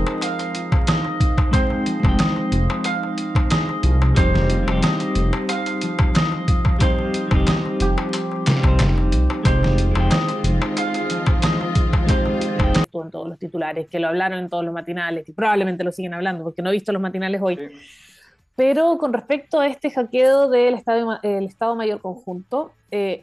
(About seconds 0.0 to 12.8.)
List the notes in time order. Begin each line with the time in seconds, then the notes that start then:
Already playing: F3 G#3 C4 D#4 F4 G#4 A#4 C5 D#5 G5
0.07 darbuka tek
0.21 F5, closed hi-hat, darbuka tek
0.39 closed hi-hat, darbuka tek
0.55 F4, closed hi-hat
0.72 kick, darbuka tek
0.87 D#4 D#5, snare, closed hi-hat, darbuka tek
1.05 darbuka tek
1.20 kick, closed hi-hat
1.38 kick, darbuka tek
1.51 G#3 C4 D#4 G#4 C5, kick, closed hi-hat, darbuka tek
1.56 G5
1.70 darbuka tek
1.86 F3, closed hi-hat
2.00 F1 G#3 C4, kick
2.05 D#4, darbuka tek
2.09 G5
2.19 D#5, snare, closed hi-hat, darbuka tek
2.36 darbuka tek
2.52 F1 F4, closed hi-hat
2.70 darbuka tek
2.84 D#4 F5, closed hi-hat, darbuka tek
3.03 darbuka tek
3.18 closed hi-hat
3.35 kick, darbuka tek
3.50 G#4 D#5, snare, closed hi-hat, darbuka tek
3.69 darbuka tek
3.83 C2 F3, closed hi-hat
4.02 darbuka tek
4.15 F1 G3 C4 D#4 C5, kick, closed hi-hat, darbuka tek
4.19 G4
4.34 snare, darbuka tek
4.50 F4, closed hi-hat
4.63 G3 C4
4.67 F1 D#4, darbuka tek
4.72 G4
4.83 D#4 D#5, snare, closed hi-hat, darbuka tek
5.00 closed hi-hat, darbuka tek
5.15 F1, closed hi-hat
5.33 darbuka tek
5.49 G4 F5, closed hi-hat, darbuka tek
5.66 closed hi-hat, darbuka tek
5.81 F3, closed hi-hat
5.99 kick, darbuka tek
6.15 D#5, snare, closed hi-hat, darbuka tek
6.32 darbuka tek
6.48 F4, kick, closed hi-hat
6.65 kick, darbuka tek
6.79 G3 C4 D#4 C5, kick, closed hi-hat, darbuka tek
6.83 G4
6.99 darbuka tek
7.14 closed hi-hat
7.28 F1 G3 C4, kick, darbuka tek
7.34 D#4 G4
7.47 G4 D#5, snare, closed hi-hat, darbuka tek
7.66 darbuka tek
7.80 F1 F3 G4, closed hi-hat
7.98 darbuka tek
8.13 closed hi-hat, darbuka tek
8.32 darbuka tek
8.46 F4, snare, closed hi-hat
8.59 C2 G3 C4
8.64 D#4, kick, darbuka tek
8.68 C5
8.79 F1 D#4, snare, closed hi-hat, darbuka tek
8.98 darbuka tek
9.12 C2, closed hi-hat
9.30 darbuka tek
9.43 F1 D#3 G#3 C4 D#4 F4 C5, kick, closed hi-hat, darbuka tek
9.48 G4
9.63 snare, darbuka tek
9.78 F4, closed hi-hat
9.91 G#3 C4
9.95 F1 D#4, darbuka tek
10.00 G5
10.11 D#4 D#5, snare, closed hi-hat, darbuka tek
10.29 closed hi-hat, darbuka tek
10.44 F1, closed hi-hat
10.62 darbuka tek
10.77 G#4 F5, closed hi-hat, darbuka tek
10.94 closed hi-hat, darbuka tek
11.10 F3, closed hi-hat
11.26 kick, darbuka tek
11.42 D#5, snare, closed hi-hat, darbuka tek
11.61 darbuka tek
11.75 F4, kick, closed hi-hat
11.93 kick, darbuka tek
12.06 G#3 C4 D#4 C5, kick, closed hi-hat, darbuka tek
12.11 G4
12.26 darbuka tek
12.41 closed hi-hat
12.55 F1 G#3 C4, kick
12.60 D#4, darbuka tek
12.64 G5
12.75 G#4 D#5, snare, closed hi-hat, darbuka tek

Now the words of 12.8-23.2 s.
estuvo en todos los titulares, que lo hablaron en todos los matinales y probablemente lo siguen hablando porque no he visto los matinales hoy. Pero con respecto a este hackeo del Estado, el Estado Mayor Conjunto, eh,